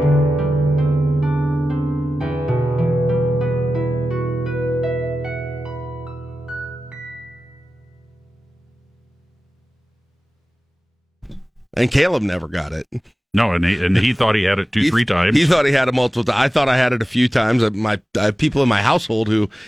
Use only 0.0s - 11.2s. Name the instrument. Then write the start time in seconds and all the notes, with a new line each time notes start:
harp
Already playing: E2 G3 D4 D5 E5
0.02 D3
0.38 G3
0.78 C4
1.22 D4
1.70 C4
2.20 E2 G5
2.48 B2
2.78 E3
3.09 G3
3.41 B3
3.75 E4
4.10 F#4
4.46 B4
4.83 E5
5.24 F#5
5.65 B5
6.07 E6
6.48 F#6
6.92 B6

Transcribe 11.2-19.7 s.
And Caleb never got it. No, and he, and he thought he had it two, he, three times. He thought he had it multiple times. I thought I had it a few times. My I have people in my household who